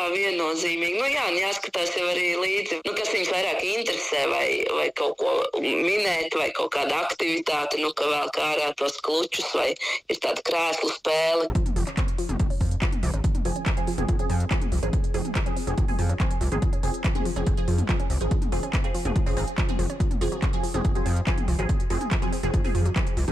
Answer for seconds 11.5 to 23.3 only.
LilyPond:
<<
  \new Staff \with { instrumentName = "Synth stab" } { \time 4/4 \key f \minor \tempo 4 = 142 r1 | r8 <f c' aes'>8 r16 <f c' aes'>16 r16 <f c' aes'>8 <f c' aes'>8 r16 <f c' aes'>8 r16 <f c' aes'>16 | r8 <f c' aes'>8 r16 <f c' aes'>16 r16 <f c' aes'>8 <f c' aes'>8 r16 <f c' aes'>8 r16 <f c' aes'>16 | r8 <f c' aes'>8 r16 <f c' aes'>16 r16 <f c' aes'>8 <f c' aes'>8 r16 <f c' aes'>8 r16 <f c' aes'>16 |
r8 <f c' aes'>8 r16 <f c' aes'>16 r16 <f c' aes'>8 <f c' aes'>16 <f c' aes'>16 r8 <f c' aes'>16 r8 | r8 <f c' aes'>8 r16 <f c' aes'>16 r16 <f c' aes'>8 <f c' aes'>8 r16 <f c' aes'>8 r16 <f c' aes'>16 | r8 <f c' aes'>8 r16 <f c' aes'>16 r16 <f c' aes'>8 <f c' aes'>8 r16 <f c' aes'>8 r16 <f c' aes'>16 | }
  \new Staff \with { instrumentName = "Synth arpeggio sound" } { \clef bass \time 4/4 \key f \minor f16 r16 f16 des'16 c'16 r16 f16 r16 f16 des'16 c'16 r16 f16 r16 f16 des'16 | f16 r16 f16 des'16 c'16 r16 f16 r16 f16 des'16 c'16 r16 f16 r16 f16 des'16 | c'16 r16 f16 r16 f16 des'16 c'16 r16 f16 r16 f16 des'16 c'16 r16 f16 r16 | f16 des'16 c'16 r16 f16 r16 f16 des'16 c'16 r16 f16 r16 f16 des'16 c'16 r16 |
f16 r16 f16 des'16 c'16 r16 f16 r16 f16 des'16 c'16 r16 f16 r16 f16 des'16 | f16 r16 f16 ges16 c'16 r16 f16 r16 f16 ges16 c'16 r16 f16 r16 f16 ges16 | c'16 r16 f16 r16 f16 ges16 c'16 r16 f16 r16 f16 ges16 c'16 r16 f16 r16 | }
  \new Staff \with { instrumentName = "Analog synth bass" } { \clef bass \time 4/4 \key f \minor r8 f,,16 r4 f,,16 f,,16 r16 f,16 r8. c,16 aes,,16 | r8 f,,16 r4 f,,16 f,,16 r16 f,16 r8. c,16 aes,,16 | r8 f,,16 r4 f,,16 f,,16 r16 f,16 r8. c,16 aes,,16 | r8 f,,16 r4 f,,16 f,,16 r16 f,16 r8. c,16 aes,,16 |
r8 f,,16 r4 f,,16 r16 f,,16 aes,,16 r8. f,,16 r16 | r8 f,,16 r4 f,,16 f,,16 r16 f,16 r8. c,16 aes,,16 | r8 f,,16 r4 f,,16 f,,16 r16 f,16 r8. c,16 aes,,16 | }
  \new DrumStaff \with { instrumentName = "Drums" } \drummode { \time 4/4 <hh bd>16 <hh toml>16 hho16 <hc hh>16 <hc hh bd>16 hh16 hho16 <hh toml>16 <hh bd>16 hho16 <hho bd>16 hh16 <hc hh bd>16 <hh toml>16 hho16 hh16 | <hh bd>16 <hh toml>16 hho16 hh16 <hc hh bd>16 hh16 hho16 <hh toml>16 <hh bd>16 hh16 hho16 hh16 <hc hh bd>16 <hh toml>16 hho16 hh16 | <hh bd>16 hh16 hho16 <hh toml>16 <hc hh bd>16 hh16 hho16 hh16 <hh bd>16 <hho toml>16 hho16 hh16 <hc hh bd>16 hh16 hho16 <hh toml>16 | <hh bd>16 hh16 hho16 hh16 <hc hh bd>16 <hh toml>16 hho16 hh16 <hh bd>16 hh16 hho16 <hh toml>16 <hc hh bd>16 hh16 hho16 hh16 |
<hh bd>16 <hh toml>16 hho16 hh16 <hc hh bd>16 hh16 hho16 <hh toml>16 <hh bd>16 hho16 hho16 hh16 <hc hh bd>16 <hh toml>16 hho16 hh16 | <hh bd>16 <hh toml>16 hho16 hh16 <hc hh bd>16 hh16 hho16 <hh toml>16 <hh bd>16 hh16 hho16 hh16 <hc hh bd>16 <hh toml>16 hho16 hh16 | <hh bd>16 hh16 hho16 <hh toml>16 <hc hh bd>16 hh16 hho16 hh16 <hh bd>16 <hho toml>16 hho16 hh16 <hc hh bd>16 hh16 hho16 <hh toml>16 | }
>>